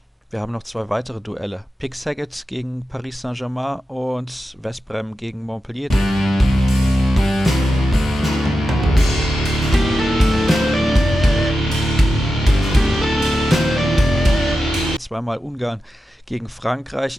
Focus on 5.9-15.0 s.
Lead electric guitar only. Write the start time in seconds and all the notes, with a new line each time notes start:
9.74 G4
9.99 A4
10.48 C5
10.74 D5
12.77 G4
13.02 A4
13.52 C5
13.77 D5